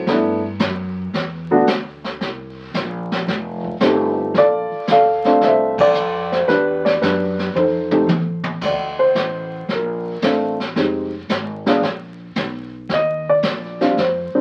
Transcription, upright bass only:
0.07 0.58 G2 medium
0.60 1.12 F#2 medium
1.13 1.65 E2 medium
1.67 2.19 D2 medium
2.21 2.72 C2 medium
2.74 3.26 A#1 medium
3.28 3.79 F1 medium
3.81 4.32 G1 medium
4.34 4.68 A#1 medium
4.71 muted upright bass stroke soft
4.88 5.40 D2 loud
5.42 5.93 C2 medium
5.94 6.46 F2 medium
6.48 7.00 E2 medium
7.02 7.53 F#2 medium
7.54 8.06 F2 medium
8.07 8.59 A2 medium
8.62 9.13 D2 medium
9.15 9.67 A1 medium
9.68 10.20 A#1 medium
10.22 10.74 A1 medium
10.76 11.28 F1 medium
11.29 11.81 G#1 medium
11.82 12.34 A#1 medium
12.36 12.88 B1 medium
12.89 13.41 D#2 medium
13.43 13.95 A#1 medium
13.97 14.31 F2 medium
14.33 muted upright bass stroke soft

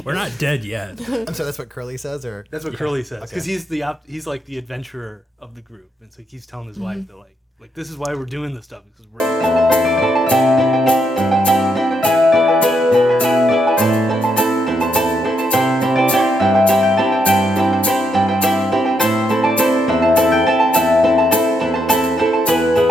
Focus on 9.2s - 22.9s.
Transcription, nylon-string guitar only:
9.20 9.60 C4 medium
9.20 9.60 E4 soft
9.20 9.60 A4 medium
9.43 9.99 E2 medium
9.71 10.00 C4 soft
9.71 10.01 E4 soft
9.71 10.01 A4 medium
10.01 10.25 C4 soft
10.01 10.25 E4 soft
10.01 10.25 A4 medium
10.31 10.87 C3 medium
10.57 10.86 C4 medium
10.57 10.86 E4 soft
10.57 10.87 G4 medium
10.87 11.34 C4 soft
10.87 11.34 E4 soft
10.87 11.35 G4 medium
11.18 11.74 G2 medium
11.46 11.74 C4 soft
11.46 11.74 E4 soft
11.46 11.74 G4 medium
11.75 11.98 C4 soft
11.75 11.99 E4 soft
11.75 11.99 G4 medium
12.06 12.62 E3 medium
12.33 12.61 B3 soft
12.33 12.61 E4 soft
12.33 12.62 G#4 medium
12.62 13.09 B3 medium
12.62 13.09 E4 soft
12.62 13.09 G#4 medium
12.91 13.48 B2 medium
13.20 13.49 B3 soft
13.20 13.49 E4 soft
13.20 13.50 G#4 medium
13.50 13.73 B3 medium
13.50 13.73 E4 soft
13.50 13.74 G#4 medium
13.79 14.35 A2 medium
14.08 14.37 C4 soft
14.08 14.38 E4 soft
14.08 14.38 A4 medium
14.38 14.84 C4 soft
14.38 14.85 E4 soft
14.38 14.85 A4 medium
14.67 15.23 E2 medium
14.95 15.23 C4 soft
14.95 15.24 E4 soft
14.95 15.24 A4 medium
15.24 15.47 C4 soft
15.24 15.47 E4 soft
15.24 15.48 A4 medium
15.54 16.09 C3 medium
15.82 16.11 C4 medium
15.82 16.11 E4 soft
15.82 16.11 G4 medium
16.12 16.58 C4 medium
16.12 16.58 E4 soft
16.12 16.58 G4 medium
16.40 16.96 G2 medium
16.69 16.97 C4 medium
16.69 16.97 E4 soft
16.69 16.98 G4 medium
16.98 17.44 C4 medium
16.98 17.45 E4 soft
16.98 17.45 G4 medium
17.26 17.83 G2 medium
17.56 17.84 C4 medium
17.56 17.85 E4 soft
17.56 17.85 G4 medium
17.85 18.31 C4 medium
17.85 18.32 E4 soft
17.85 18.32 G4 medium
18.14 18.70 G2 medium
18.43 18.71 C4 soft
18.43 18.71 E4 soft
18.43 18.72 G4 medium
18.72 18.95 C4 medium
18.72 18.95 E4 soft
18.72 18.95 G4 medium
19.02 19.57 A2 medium
19.30 19.57 C4 medium
19.30 19.57 E4 medium
19.30 19.58 A4 medium
19.58 20.05 C4 medium
19.58 20.05 E4 soft
19.58 20.05 A4 medium
19.88 20.44 E2 medium
20.17 20.45 C4 medium
20.17 20.45 E4 soft
20.17 20.46 A4 medium
20.46 20.92 C4 medium
20.46 20.92 E4 soft
20.46 20.93 A4 medium
20.76 21.31 E2 medium
21.03 21.32 C4 medium
21.03 21.31 E4 soft
21.03 21.32 A4 medium
21.32 21.79 C4 medium
21.32 21.78 E4 soft
21.32 21.79 A4 medium
21.61 22.17 E2 medium
21.90 22.19 C4 medium
21.90 22.19 E4 soft
21.90 22.20 A4 medium
22.20 22.43 C4 soft
22.20 22.43 E4 soft
22.20 22.43 A4 medium
22.48 22.91 E2 medium
22.76 22.91 B3 medium
22.76 22.91 E4 soft
22.76 22.91 G#4 medium

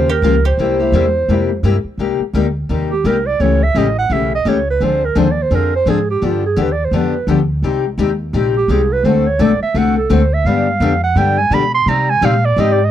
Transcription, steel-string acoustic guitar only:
0.23 0.34 C#3 medium
0.23 0.34 F3 medium
0.23 0.34 A#3 medium
0.23 0.35 F4 medium
0.23 0.35 G4 medium
0.59 0.79 C3 medium
0.59 0.79 G3 medium
0.59 0.79 A#3 medium
0.59 0.79 E4 medium
0.59 0.78 G4 medium
0.79 0.93 A#3 soft
0.79 0.93 E4 medium
0.79 0.93 G4 medium
0.93 1.04 C3 medium
0.93 1.04 G3 medium
0.93 1.05 A#3 medium
0.93 1.05 E4 medium
0.93 1.05 G4 medium
1.29 1.49 C3 medium
1.29 1.49 G3 medium
1.29 1.50 A#3 medium
1.29 1.50 E4 medium
1.29 1.50 G4 medium
1.64 1.75 C3 medium
1.64 1.75 G3 medium
1.64 1.75 A#3 medium
1.64 1.75 E4 medium
1.64 1.75 G4 medium
1.99 2.19 C3 medium
1.99 2.20 G3 medium
1.99 2.20 A#3 medium
1.99 2.20 D#4 medium
1.99 2.20 G4 medium
2.35 2.45 C3 medium
2.35 2.45 G3 medium
2.35 2.45 A#3 medium
2.35 2.46 D#4 medium
2.35 2.46 G4 medium
2.69 2.90 C3 medium
2.69 2.90 G3 medium
2.69 2.90 A#3 medium
2.69 2.90 D#4 medium
2.69 2.91 G4 medium
3.05 3.16 C3 medium
3.05 3.16 G3 medium
3.05 3.16 A#3 medium
3.05 3.16 D#4 medium
3.05 3.16 G4 medium
3.40 3.60 C#3 medium
3.40 3.61 E3 medium
3.40 3.61 A3 medium
3.40 3.61 C#4 medium
3.40 3.61 G4 medium
3.75 3.86 C#3 medium
3.75 3.86 E3 medium
3.75 3.86 A3 medium
3.75 3.87 C#4 medium
3.75 3.87 G4 medium
4.10 4.31 C#3 medium
4.10 4.31 E3 medium
4.10 4.31 A3 medium
4.10 4.31 C#4 medium
4.10 4.31 G4 medium
4.45 4.56 C#3 medium
4.45 4.57 E3 medium
4.45 4.57 A3 medium
4.45 4.57 C#4 medium
4.45 4.57 G4 medium
4.81 5.01 D3 medium
4.81 5.01 F3 medium
4.81 5.02 C4 medium
4.81 5.02 D4 medium
4.81 5.02 G#4 medium
5.15 5.27 D3 medium
5.15 5.27 F3 loud
5.15 5.27 C4 medium
5.15 5.27 D4 medium
5.15 5.27 G#4 medium
5.51 5.72 D3 medium
5.51 5.72 F3 medium
5.51 5.72 C4 medium
5.51 5.72 D4 medium
5.51 5.72 G#4 medium
5.87 5.98 D3 medium
5.87 5.98 F3 medium
5.87 5.98 C4 medium
5.87 5.98 D4 medium
5.87 5.98 G#4 medium
6.22 6.42 D3 medium
6.22 6.43 F3 medium
6.22 6.43 B3 medium
6.22 6.43 D4 medium
6.22 6.43 G4 medium
6.56 6.68 D3 medium
6.56 6.68 F3 medium
6.56 6.68 B3 medium
6.56 6.68 D4 medium
6.56 6.69 G4 medium
6.93 7.13 D3 medium
6.93 7.13 F3 medium
6.93 7.14 B3 medium
6.93 7.14 D4 medium
6.93 7.14 G4 medium
7.28 7.39 D3 medium
7.28 7.39 F3 medium
7.28 7.39 B3 medium
7.28 7.39 D4 medium
7.28 7.39 G4 medium
7.63 7.84 C3 medium
7.63 7.84 G3 medium
7.63 7.84 C4 medium
7.63 7.84 D#4 medium
7.63 7.84 G4 medium
7.98 8.09 C3 medium
7.98 8.10 G3 medium
7.98 8.10 C4 medium
7.98 8.10 D#4 medium
7.98 8.10 G4 medium
8.34 8.54 C3 medium
8.34 8.54 G3 medium
8.34 8.54 C4 medium
8.34 8.55 D#4 medium
8.34 8.55 G4 medium
8.69 8.80 C3 medium
8.69 8.80 G3 medium
8.69 8.80 C4 medium
8.69 8.81 D#4 medium
8.69 8.81 G4 medium
9.05 9.25 D3 medium
9.05 9.25 A3 medium
9.05 9.25 C4 medium
9.05 9.26 F#4 medium
9.05 9.26 A4 medium
9.39 9.50 D3 medium
9.39 9.51 A3 medium
9.39 9.51 C4 medium
9.39 9.51 F#4 medium
9.39 9.51 A4 medium
9.75 9.95 D3 medium
9.75 9.95 A3 medium
9.75 9.96 C4 medium
9.75 9.96 F#4 medium
9.75 9.96 A4 medium
10.10 10.21 D3 medium
10.10 10.21 A3 medium
10.10 10.21 C4 medium
10.10 10.21 F#4 medium
10.10 10.21 A4 medium
10.46 10.66 D3 medium
10.46 10.66 G3 medium
10.46 10.67 B3 medium
10.46 10.67 D4 medium
10.46 10.67 G4 medium
10.81 10.92 D3 medium
10.81 10.92 G3 medium
10.81 10.92 B3 loud
10.81 10.92 D4 medium
10.81 10.92 G4 loud
11.16 11.37 D3 medium
11.16 11.37 G3 medium
11.16 11.37 B3 medium
11.16 11.37 D4 medium
11.16 11.37 G4 medium
11.52 11.62 D3 medium
11.52 11.62 G3 medium
11.52 11.63 B3 medium
11.52 11.63 D4 medium
11.52 11.63 G4 loud
11.87 12.07 C3 medium
11.87 12.07 G3 medium
11.87 12.08 C4 medium
11.87 12.08 D#4 medium
11.87 12.08 G4 medium
11.87 12.08 D5 medium
12.22 12.33 C3 medium
12.22 12.33 G3 medium
12.22 12.33 C4 medium
12.22 12.33 D#4 medium
12.22 12.33 G4 loud
12.22 12.33 D5 medium
12.58 12.78 C3 medium
12.58 12.78 G3 medium
12.58 12.78 C4 medium
12.58 12.78 D#4 medium
12.58 12.78 G4 medium
12.58 12.78 D5 medium

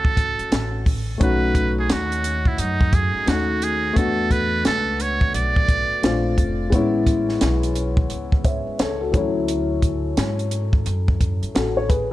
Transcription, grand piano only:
0.00 0.81 A3 medium
0.00 0.82 C#4 medium
0.00 0.83 E4 soft
0.00 0.84 F#4 medium
1.18 3.22 A3 medium
1.18 3.23 C#4 medium
1.18 3.24 D#4 medium
1.24 3.25 F#4 medium
3.26 3.92 A3 soft
3.26 3.96 C#4 soft
3.26 3.97 D#4 soft
3.26 3.97 F#4 medium
3.93 5.98 A3 medium
3.93 5.99 B3 medium
3.93 6.00 D4 medium
3.99 6.01 F#4 medium
6.02 6.72 A3 medium
6.02 6.72 C4 medium
6.02 6.73 D4 medium
6.02 6.73 F4 medium
6.70 9.09 G#3 medium
6.70 9.09 B3 medium
6.70 9.10 C#4 medium
6.75 9.11 E4 medium
8.45 8.78 C#5 soft
8.45 8.78 E5 medium
8.80 9.00 A4 medium
8.80 9.00 C#5 medium
9.01 9.34 F#4 soft
9.01 9.12 A4 medium
9.11 9.21 E3 medium
9.11 11.86 C#4 medium
9.11 11.54 A4 medium
9.17 11.88 F#3 medium
9.17 11.87 E4 medium
11.55 11.76 F#4 medium
11.55 11.76 A4 medium
11.77 11.89 A4 soft
11.77 11.89 C#5 medium
11.89 12.11 G#4 medium
11.89 12.10 B4 medium

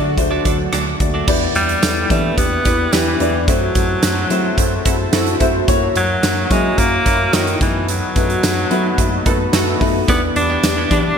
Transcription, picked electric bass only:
0.00 0.19 D3 medium
0.18 0.37 D2 loud
0.45 0.65 D2 medium
0.73 0.93 D2 medium
1.00 1.20 D2 medium
1.28 1.48 E2 loud
1.55 1.75 E2 loud
1.83 2.03 E2 loud
2.10 2.30 E3 medium
2.38 2.58 E2 loud
2.65 2.85 E2 loud
2.93 3.13 E2 loud
3.20 3.48 E2 loud
3.48 3.68 F#2 loud
3.75 3.95 F#2 loud
4.03 4.23 F#2 loud
4.30 4.50 F#3 loud
4.58 4.78 F#2 loud
4.86 5.05 F#2 loud
5.13 5.33 F#2 loud
5.41 5.60 F#2 medium
5.68 5.88 F#2 loud
5.96 6.16 F#2 loud
6.23 6.43 F#2 loud
6.51 6.70 F#3 loud
6.78 6.98 F#2 loud
7.06 7.26 F#2 loud
7.33 7.53 F#2 medium
7.61 8.01 F#2 loud
8.16 8.36 F#2 loud
8.44 8.63 F#2 loud
8.71 8.91 F#3 medium
8.98 9.18 F#2 loud
9.26 9.46 F#2 loud
9.54 9.73 F#2 loud
9.81 10.01 F#2 loud
10.08 10.28 E2 loud
10.36 10.56 E2 medium
10.63 10.83 E2 medium
10.91 11.11 E3 medium

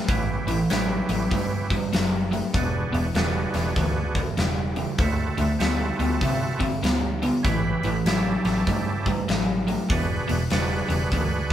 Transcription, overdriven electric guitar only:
0.09 0.44 A2 medium
0.09 0.44 E3 medium
0.47 0.68 A2 medium
0.47 0.68 E3 medium
0.70 1.05 A2 medium
0.70 1.06 F#3 medium
1.09 1.29 A2 medium
1.09 1.30 F#3 medium
1.31 1.66 A2 medium
1.31 1.67 G3 medium
1.70 1.91 A2 medium
1.70 1.91 G3 medium
1.93 2.28 A2 medium
1.93 2.28 F#3 medium
2.32 2.52 A2 medium
2.32 2.52 F#3 medium
2.54 2.89 E2 medium
2.54 2.90 B2 medium
2.92 3.13 E2 medium
2.92 3.13 B2 medium
3.15 3.50 E2 medium
3.15 3.50 C#3 medium
3.55 3.75 E2 medium
3.55 3.75 C#3 medium
3.77 4.12 E2 medium
3.77 4.12 D3 medium
4.15 4.36 E2 medium
4.15 4.36 D3 medium
4.37 4.73 E2 medium
4.37 4.73 C#3 medium
4.76 4.97 E2 medium
4.76 4.97 C#3 medium
4.98 5.34 D3 medium
4.98 5.34 A3 medium
5.38 5.58 D3 medium
5.38 5.58 A3 medium
5.61 5.96 D3 medium
5.61 5.96 B3 medium
5.99 6.20 D3 medium
5.99 6.20 B3 medium
6.21 6.57 D3 medium
6.21 6.57 C4 medium
6.59 6.80 D3 medium
6.59 6.80 C4 medium
6.83 7.18 D3 medium
6.83 7.18 B3 medium
7.22 7.42 D3 medium
7.22 7.43 B3 medium
7.45 7.80 A2 medium
7.45 7.80 E3 medium
7.85 8.04 A2 medium
7.85 8.04 E3 medium
8.06 8.41 A2 medium
8.06 8.41 F#3 medium
8.45 8.65 A2 medium
8.45 8.65 F#3 medium
8.68 9.02 A2 medium
8.68 9.02 G3 medium
9.07 9.26 A2 medium
9.07 9.26 G3 medium
9.28 9.63 A2 medium
9.28 9.63 F#3 medium
9.68 9.87 A2 medium
9.68 9.88 F#3 medium
9.89 10.24 E2 medium
9.89 10.25 B2 medium
10.28 10.48 E2 medium
10.28 10.48 B2 medium
10.51 10.85 E2 medium
10.51 10.86 C#3 medium
10.89 11.09 E2 medium
10.89 11.09 C#3 medium
11.13 11.47 E2 medium
11.13 11.47 D3 medium

